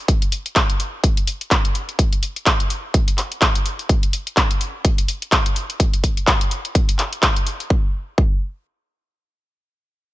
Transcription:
0.08 kick, closed hi-hat
0.22 closed hi-hat
0.32 open hi-hat
0.46 closed hi-hat
0.56 kick, clap, closed hi-hat
0.70 closed hi-hat
0.80 open hi-hat
1.04 kick, closed hi-hat
1.17 closed hi-hat
1.27 open hi-hat
1.41 closed hi-hat
1.51 kick, clap, closed hi-hat
1.65 closed hi-hat
1.75 open hi-hat
1.89 closed hi-hat
1.99 kick, closed hi-hat
2.13 closed hi-hat
2.23 open hi-hat
2.36 closed hi-hat
2.46 kick, clap, closed hi-hat
2.60 closed hi-hat
2.70 open hi-hat
2.94 kick, closed hi-hat
3.08 closed hi-hat
3.18 clap, open hi-hat
3.32 closed hi-hat
3.42 kick, clap, closed hi-hat
3.55 closed hi-hat
3.66 open hi-hat
3.79 open hi-hat
3.89 kick, closed hi-hat
4.03 closed hi-hat
4.13 open hi-hat
4.27 closed hi-hat
4.37 kick, clap, closed hi-hat
4.51 closed hi-hat
4.61 open hi-hat
4.85 kick, closed hi-hat
4.98 closed hi-hat
5.08 open hi-hat
5.22 closed hi-hat
5.32 kick, clap, closed hi-hat
5.46 closed hi-hat
5.56 open hi-hat
5.70 closed hi-hat
5.80 kick, closed hi-hat
5.94 closed hi-hat
6.04 kick, open hi-hat
6.17 closed hi-hat
6.27 kick, clap, closed hi-hat
6.41 closed hi-hat
6.51 open hi-hat
6.65 closed hi-hat
6.75 kick, closed hi-hat
6.89 closed hi-hat
6.99 clap, open hi-hat
7.13 closed hi-hat
7.23 kick, clap, closed hi-hat
7.36 closed hi-hat
7.47 open hi-hat
7.60 open hi-hat
7.70 kick
8.18 kick

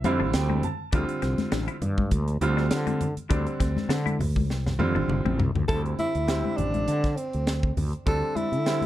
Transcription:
0.04 F2 D3 G3 C4 E4 F5, closed hi-hat, high conga
0.20 A1 D4
0.33 D2 G5, snare, closed hi-hat
0.49 C4, high conga
0.63 A5, closed hi-hat, low conga
0.92 D2 D3 G3 C4 D4 F4, kick, closed hi-hat
1.09 closed hi-hat
1.22 C2 C4, snare, closed hi-hat
1.38 snare, closed hi-hat, high conga
1.52 A1 D4, snare, closed hi-hat
1.68 E4, closed hi-hat
1.82 G2, closed hi-hat, low conga
1.98 kick, high conga
2.11 D2, kick, closed hi-hat
2.28 closed hi-hat
2.41 D2 D3 G3 C4 F4, closed hi-hat
2.57 D4, snare
2.71 D3, snare, closed hi-hat
2.87 C4, closed hi-hat, high conga
3.01 closed hi-hat, low conga
3.17 muted fretless electric bass stroke, closed hi-hat
3.29 D2 D3 G3 C4 D4, kick, closed hi-hat
3.47 closed hi-hat
3.60 D2 C4, kick, snare, closed hi-hat
3.77 snare, high conga
3.89 D3 D4, snare, closed hi-hat
4.06 E4, closed hi-hat, high conga
4.19 D2, open hi-hat, low conga
4.36 kick, high conga
4.49 C2, snare
4.66 snare, low conga
4.79 F2 D3 G3 C4 F4, high tom, high conga
4.95 A1 D4, high tom
5.08 G1, mid tom
5.25 A1 C4, mid tom, high conga
5.39 C2, floor tom, low conga
5.55 D2, floor tom
5.68 D2 D3 G3 C4 E4 A4, kick, closed hi-hat
5.86 closed hi-hat
5.99 E4, muted fretless electric bass stroke, closed hi-hat, high conga
6.15 D2, closed hi-hat
6.27 D3 G3 C4 G4, snare, closed hi-hat
6.45 high conga
6.57 A1 D4, closed hi-hat, low conga
6.74 closed hi-hat, high conga
6.88 D3, closed hi-hat
7.04 kick, snare, closed hi-hat
7.16 C4, closed hi-hat
7.33 D2, closed hi-hat
7.47 snare, closed hi-hat
7.63 kick
7.77 D2, open hi-hat, low conga
7.93 closed hi-hat
8.06 D2 D3 G3 C4 D4 A4, kick, closed hi-hat
8.36 E4, muted fretless electric bass stroke, closed hi-hat, high conga
8.52 D3, closed hi-hat
8.66 D3 G3 C4 E4, snare, closed hi-hat
8.81 closed hi-hat, high conga

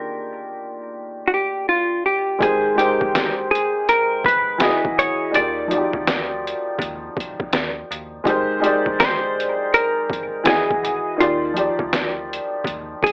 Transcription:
Already playing: D#3 A#3 D4 F4 G4 A#4
1.27 F#4
1.34 G4
1.69 F4
2.06 G4
2.39 G#1 G#3 D#4 G4, kick, closed hi-hat
2.43 G#4 A#4 C5
2.75 G#3 D#4 G4 G5, closed hi-hat
2.79 A#4 C5
3.01 G1, kick
3.15 snare, closed hi-hat
3.51 G#4
3.55 closed hi-hat
3.89 A#4, closed hi-hat
4.24 G#1 B4, kick, closed hi-hat
4.58 E1 E3 E4 F#4 G#4, snare, closed hi-hat
4.63 D#5
4.85 kick
4.98 G#1 C#5, closed hi-hat
5.31 D#2 D#3 D#4 F4, closed hi-hat
5.35 G4 D5
5.67 F3 D#4 F4 F#4, closed hi-hat
5.73 D5
5.78 G4
5.93 D2, kick
6.07 snare, closed hi-hat
6.47 closed hi-hat
6.79 D#2, kick, closed hi-hat
7.17 kick, closed hi-hat
7.40 kick
7.53 D#2, snare, closed hi-hat
7.91 D#2, closed hi-hat
8.24 G#1 G#3 D#4 G4, kick, closed hi-hat
8.28 A#4 C5
8.60 G#3 D#4 G4, closed hi-hat
8.64 A#4 D5
8.86 G1, kick
9.00 C5, snare, closed hi-hat
9.40 closed hi-hat
9.74 A#4, closed hi-hat
10.10 G#1, kick, closed hi-hat
10.44 E1 E3 E4 F#4 G#4, snare, closed hi-hat
10.48 G#4 D#5
10.70 kick
10.84 G#1, closed hi-hat
11.17 D#2 D#3 D#4 F4, closed hi-hat
11.21 G4 D5
11.53 F3 D#4 F4, closed hi-hat
11.57 G4 D5
11.79 D2, kick
11.93 snare, closed hi-hat
12.33 closed hi-hat
12.64 D#2, kick, closed hi-hat
13.03 G#4, kick, closed hi-hat

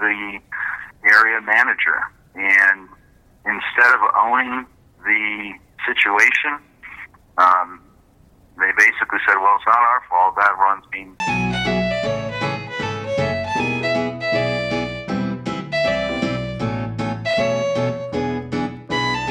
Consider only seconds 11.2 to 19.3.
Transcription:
Already playing: A5
11.27 B1 E3 F#3 B3 F#4 G#4 G#5
11.52 F#5
11.64 E3 F#3 B3 F#4 G#4 E5
11.91 D5
12.03 A1 C#3 E3 A3 C#4 A4 C#5
12.30 B4
12.41 C#3 E3 A3 C#4 G#4 A4
12.68 B4
12.79 G#1 C#3 E3 A3 C#4 A4
13.05 C#5
13.17 F#1 C#3 E3 A3 C#4 A4 E5
13.45 A5
13.55 E1 E3 G3 A#3 B3 D#4 E4 G4 G#4 A#4
13.59 G#5
13.80 G#3 B3 E4 G#4 B4 E5
13.94 E3 B3 E4 G#4
14.21 E5
14.32 B1 E3 B3 E4 G#4 D5
14.70 E3 B3 E4 G#4
15.07 E1 E3 G3 B3 C4 E4 G4 B4
15.45 D2 E3 G3 C4 E4 B4
15.72 E5
15.84 C2 E3 G3 C4 E4 B4
15.88 D5
16.08 B3 C4 E4 G4 D5
16.22 B1 E3 G3 C4 E4 B4
16.59 A1 B2 E3 A3 C#4 A4
16.98 B2 E3 A3 C#4 A4
17.25 E5
17.37 E2 B2 E3 A3 C#4 A4 C#5
17.75 B2 E3 A3 C#4 A4
18.12 E1 E3 B3 D4 E4 G#4 B4
18.52 E3 B3 D4 G#4
18.89 B1 E3 B3 D4 E4 G#4 B4 B5
19.14 A5
19.27 E3 B3

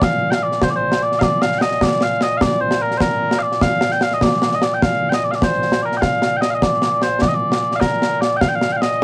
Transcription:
Already playing: A#2
0.02 F5, concert bass drum, snare
0.31 F5 G5, snare
0.43 D5
0.52 snare
0.62 C5, concert bass drum, snare
0.70 D5
0.76 C5
0.92 snare
1.02 D5
1.12 snare
1.19 D5 F5, concert bass drum, snare
1.42 F5, snare
1.52 snare
1.59 D#5 G5, snare
1.71 snare
1.81 D5, concert bass drum, snare
1.91 snare
2.01 F5, snare
2.21 D#5, snare
2.37 F5, concert bass drum, snare
2.42 D5
2.61 C5
2.71 snare
2.82 A#4
2.91 snare
2.97 C5, concert bass drum, snare
3.01 A#4
3.31 snare
3.39 D5 F5
3.52 snare
3.61 F5, concert bass drum, snare
3.81 snare
3.91 G5, snare
4.01 F5, snare
4.11 D#5, snare
4.21 D5, concert bass drum, snare
4.32 snare
4.42 snare
4.51 D#5, snare
4.62 D5, snare
4.74 G5
4.82 F5, concert bass drum, snare
5.09 G5, snare
5.14 D#5
5.24 D5
5.31 F5, snare
5.35 D5
5.42 C5, concert bass drum, snare
5.62 snare
5.72 snare
5.82 A#4 D5
5.92 snare
5.97 G5
6.01 F5, concert bass drum, snare
6.22 snare
6.37 G5
6.41 D#5, snare
6.50 F5
6.55 D#5
6.62 D5, concert bass drum, snare
6.82 snare
7.02 C5, snare
7.21 D5, concert bass drum, snare
7.28 D#5
7.34 D5
7.52 snare
7.72 snare
7.76 F5
7.80 A#4, concert bass drum, snare
8.02 snare
8.21 D5, snare
8.37 G5
8.41 F5, concert bass drum, snare
8.49 G5
8.55 F5
8.62 snare
8.73 G5
8.77 F5
8.82 D#5, snare

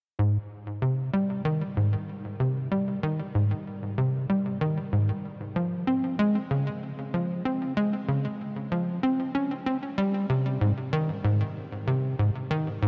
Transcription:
0.19 G#2
0.82 C3
1.13 G3
1.45 D#3
1.77 G#2
2.40 C3
2.71 G3
3.03 D#3
3.35 G#2
3.98 C3
4.29 G3
4.61 D#3
4.93 G#2
5.56 F3
5.87 C4
6.19 G#3
6.51 C#3
7.14 F3
7.45 C4
7.77 G#3
8.08 C#3
8.72 F3
9.03 C4
9.35 C#4
9.66 C4
9.98 G3
10.29 C3
10.61 G#2
10.93 D#3
11.24 G#2
11.87 C3
12.19 G#2
12.51 D#3
12.82 G#2

